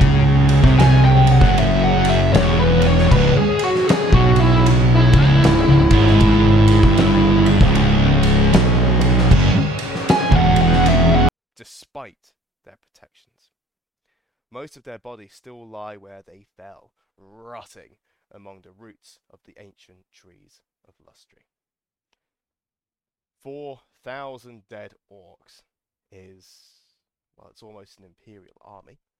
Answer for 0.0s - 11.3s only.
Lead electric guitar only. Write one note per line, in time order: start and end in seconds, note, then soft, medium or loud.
0.79 1.04 G#5 loud
1.05 1.30 G5 medium
1.32 1.57 F#5 medium
1.58 1.83 E5 medium
1.84 2.08 F#5 medium
2.09 2.33 E5 medium
2.33 2.59 C#5 medium
2.59 2.85 B4 medium
2.87 3.12 C#5 medium
3.11 3.36 B4 medium
3.37 3.63 G#4 medium
3.64 3.89 F#4 medium
3.87 4.13 G#4 medium
4.14 4.40 F#4 medium
4.41 4.66 E4 medium
4.95 5.18 E4 medium
5.19 7.47 E4 medium
10.10 10.35 G#5 loud
10.36 10.60 F#5 medium
10.62 10.86 F#5 medium
10.88 11.12 E5 loud
11.15 11.29 F#5 medium